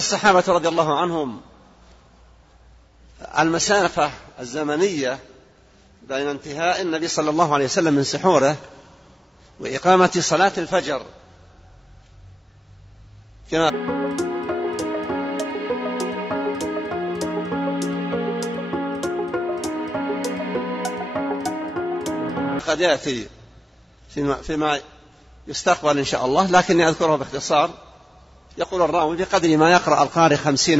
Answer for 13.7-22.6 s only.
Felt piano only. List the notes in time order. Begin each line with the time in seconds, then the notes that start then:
13.88 C#4
14.18 F4
14.49 F4
14.79 D#4
15.09 C#4
15.70 B3
16.30 C#4
16.61 D#4
16.91 F4
17.21 D#4
17.52 C#4
18.12 A#3
18.73 C#4
19.03 F4
19.34 F4
19.64 D#4
19.94 C#4
20.55 B3
21.15 C#4
21.45 D#4
21.76 F4
22.06 D#4
22.37 C#4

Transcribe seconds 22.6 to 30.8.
قد يأتي فيما, فيما يستقبل إن شاء الله لكني أذكره باختصار. يقول الراوي بقدر ما يقرأ القارئ خمسين